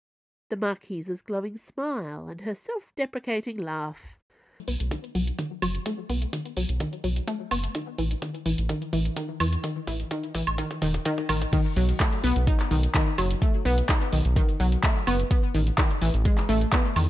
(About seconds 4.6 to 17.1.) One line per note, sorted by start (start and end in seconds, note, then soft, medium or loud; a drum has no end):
4.68 4.76 B1 medium
4.68 4.74 B3 medium
4.68 open hi-hat loud
4.80 4.96 B1 loud
4.80 closed hi-hat soft
4.91 4.95 D#3 medium
4.91 kick loud
4.91 closed hi-hat medium
5.04 closed hi-hat soft
5.15 5.31 B1 medium
5.15 5.21 F#3 medium
5.15 open hi-hat loud
5.27 closed hi-hat medium
5.39 5.45 D#3 medium
5.39 kick loud
5.39 closed hi-hat medium
5.62 5.79 F#1 medium
5.62 5.66 F#3 medium
5.62 open hi-hat loud
5.62 high woodblock medium
5.75 closed hi-hat medium
5.86 5.92 A3 loud
5.86 kick loud
5.86 closed hi-hat medium
6.09 6.26 B1 loud
6.09 6.16 B3 medium
6.09 open hi-hat loud
6.22 closed hi-hat medium
6.33 6.37 D#3 medium
6.33 kick loud
6.33 closed hi-hat medium
6.46 closed hi-hat soft
6.57 6.65 B1 medium
6.57 6.63 F#3 medium
6.57 open hi-hat loud
6.69 6.85 B1 loud
6.69 closed hi-hat soft
6.80 6.87 D#3 medium
6.80 kick loud
6.80 closed hi-hat medium
6.93 closed hi-hat soft
7.04 7.20 B1 medium
7.04 7.08 F#3 medium
7.04 open hi-hat loud
7.16 closed hi-hat medium
7.27 7.34 A3 loud
7.27 kick loud
7.27 closed hi-hat medium
7.51 7.68 F#1 medium
7.51 7.58 B3 medium
7.51 open hi-hat loud
7.51 high woodblock medium
7.64 closed hi-hat medium
7.75 7.79 D#3 medium
7.75 kick loud
7.75 closed hi-hat medium
7.98 8.15 A1 loud
7.98 8.05 E3 medium
7.98 open hi-hat loud
8.11 closed hi-hat soft
8.22 8.28 D#3 medium
8.22 kick loud
8.22 closed hi-hat medium
8.35 closed hi-hat soft
8.46 8.54 A1 medium
8.46 8.50 E3 medium
8.46 open hi-hat loud
8.58 8.74 A1 loud
8.58 closed hi-hat soft
8.69 8.73 D#3 medium
8.69 kick loud
8.69 closed hi-hat medium
8.82 closed hi-hat soft
8.93 9.09 A1 medium
8.93 8.99 E3 medium
8.93 open hi-hat loud
9.05 closed hi-hat soft
9.16 9.23 D#3 medium
9.16 kick loud
9.16 closed hi-hat medium
9.40 9.57 E2 medium
9.40 9.44 E3 medium
9.40 open hi-hat loud
9.40 high woodblock medium
9.53 closed hi-hat medium
9.64 9.68 D#3 medium
9.64 kick loud
9.64 closed hi-hat medium
9.87 10.04 A1 loud
9.87 9.94 E3 medium
9.87 kick loud
9.87 open hi-hat loud
10.00 closed hi-hat soft
10.11 10.15 D#3 medium
10.11 kick loud
10.11 closed hi-hat medium
10.23 closed hi-hat soft
10.35 10.43 A1 medium
10.35 10.41 E3 medium
10.35 kick loud
10.35 open hi-hat loud
10.47 10.63 A1 loud
10.47 closed hi-hat soft
10.47 high woodblock medium
10.58 10.62 D#3 medium
10.58 kick loud
10.58 closed hi-hat medium
10.71 kick medium
10.71 closed hi-hat soft
10.82 10.98 E1 medium
10.82 10.86 D#3 medium
10.82 kick loud
10.82 open hi-hat loud
10.94 kick medium
10.94 closed hi-hat medium
11.05 11.09 D#3 medium
11.05 kick loud
11.05 closed hi-hat medium
11.18 kick medium
11.29 11.46 A1 medium
11.29 11.33 D#3 medium
11.29 kick loud
11.29 open hi-hat loud
11.29 high woodblock medium
11.42 kick medium
11.42 closed hi-hat medium
11.53 11.57 D#3 loud
11.53 kick loud
11.53 closed hi-hat medium
11.53 crash loud
11.53 shaker medium
11.65 shaker soft
11.76 11.93 B1 loud
11.76 11.83 F#3 medium
11.76 open hi-hat loud
11.89 closed hi-hat medium
11.89 shaker medium
12.00 12.10 A3 medium
12.00 kick loud
12.00 clap loud
12.00 closed hi-hat medium
12.00 shaker medium
12.13 closed hi-hat soft
12.13 shaker soft
12.24 12.32 B1 medium
12.24 12.33 B3 loud
12.24 open hi-hat loud
12.36 12.52 B1 loud
12.36 closed hi-hat medium
12.36 shaker medium
12.47 12.54 D#4 medium
12.47 kick loud
12.47 closed hi-hat medium
12.47 shaker medium
12.60 clap soft
12.60 closed hi-hat soft
12.60 shaker soft
12.71 12.87 B1 medium
12.71 12.75 D#3 medium
12.71 open hi-hat loud
12.83 closed hi-hat medium
12.83 shaker medium
12.95 12.98 D#3 loud
12.95 kick loud
12.95 clap loud
12.95 closed hi-hat medium
12.95 shaker medium
13.07 shaker soft
13.18 13.35 F#1 medium
13.18 13.25 F#3 medium
13.18 open hi-hat loud
13.18 high woodblock medium
13.31 closed hi-hat medium
13.31 shaker medium
13.42 13.51 A3 medium
13.42 kick loud
13.42 closed hi-hat medium
13.42 shaker medium
13.54 shaker soft
13.65 13.82 B1 loud
13.65 13.75 B3 loud
13.65 open hi-hat loud
13.78 closed hi-hat medium
13.78 shaker medium
13.89 13.95 D#4 medium
13.89 kick loud
13.89 clap loud
13.89 closed hi-hat medium
13.89 shaker medium
14.01 closed hi-hat soft
14.01 shaker soft
14.13 14.21 B1 medium
14.13 14.16 D#3 medium
14.13 open hi-hat loud
14.25 14.41 B1 loud
14.25 closed hi-hat medium
14.25 shaker medium
14.36 14.40 D#3 loud
14.36 kick loud
14.36 closed hi-hat medium
14.36 shaker medium
14.49 closed hi-hat soft
14.49 shaker soft
14.60 14.76 B1 medium
14.60 14.66 F#3 medium
14.60 open hi-hat loud
14.72 closed hi-hat medium
14.72 shaker medium
14.83 14.93 A3 medium
14.83 kick loud
14.83 clap loud
14.83 closed hi-hat medium
14.83 shaker medium
14.96 shaker soft
15.07 15.24 F#1 medium
15.07 15.17 B3 loud
15.07 open hi-hat loud
15.07 high woodblock medium
15.20 closed hi-hat medium
15.20 shaker medium
15.31 15.37 B3 medium
15.31 kick loud
15.31 closed hi-hat medium
15.31 shaker medium
15.43 shaker soft
15.54 15.71 A1 loud
15.54 15.58 D#3 medium
15.54 open hi-hat loud
15.67 closed hi-hat medium
15.67 shaker medium
15.78 15.82 D#3 loud
15.78 kick loud
15.78 clap loud
15.78 closed hi-hat medium
15.78 shaker medium
15.90 closed hi-hat soft
15.90 shaker soft
16.02 16.10 A1 medium
16.02 16.08 E3 medium
16.02 open hi-hat loud
16.14 16.30 A1 loud
16.14 closed hi-hat soft
16.14 shaker medium
16.25 16.35 G#3 medium
16.25 kick loud
16.25 closed hi-hat medium
16.25 shaker medium
16.38 clap soft
16.38 closed hi-hat soft
16.38 shaker soft
16.49 16.65 A1 medium
16.49 16.59 A3 loud
16.49 open hi-hat loud
16.61 closed hi-hat medium
16.61 shaker medium
16.73 16.79 B3 medium
16.73 kick loud
16.73 clap loud
16.73 closed hi-hat medium
16.73 shaker medium
16.85 shaker soft
16.96 17.09 E2 medium
16.96 17.00 D#3 medium
16.96 open hi-hat loud
16.96 high woodblock medium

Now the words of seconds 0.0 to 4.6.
The Marquise's glowing smile and her self deprecating laugh